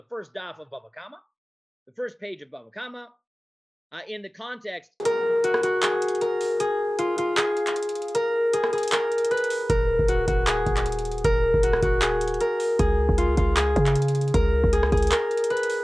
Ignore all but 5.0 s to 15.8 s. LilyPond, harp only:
\new Staff \with { instrumentName = "Harp" } { \time 4/4 \key ees \minor \tempo 4 = 155 bes'4 ges'8 ges'8 aes'4 bes'4 | aes'4 f'8 f'8 aes'2 | bes'4 aes'8 aes'8 bes'4 ces''4 | bes'4 ges'8 ges'8 aes'2 |
bes'4 ges'8 ges'8 aes'4 bes'4 | aes'4 f'8 f'8 aes'2 | bes'4 aes'8 aes'8 bes'4 ces''4 | }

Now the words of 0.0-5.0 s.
first daf of Bava Kama, the first page of Bava Kama, uh, in the context